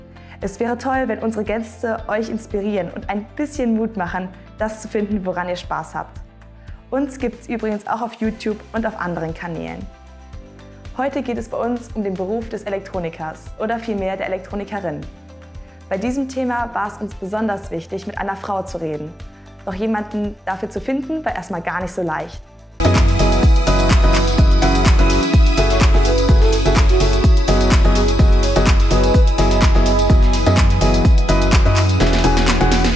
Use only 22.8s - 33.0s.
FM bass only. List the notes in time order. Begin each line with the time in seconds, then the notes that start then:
22.85 F#2
23.19 F#1
23.67 F#1
24.04 F#1
24.38 F#1
24.62 F#1
24.99 F#1
25.57 F#1
25.94 F#1
26.29 F#1
26.66 F#1
27.00 F#1
27.48 F#1
27.85 F#1
28.19 F#1
28.56 F#1
28.91 F#1
29.38 F#1
29.75 F#1
30.10 F#1
30.46 F#2
30.81 F#1
31.29 F#1
31.65 F#2
32.00 E1
32.24 E1
32.61 E1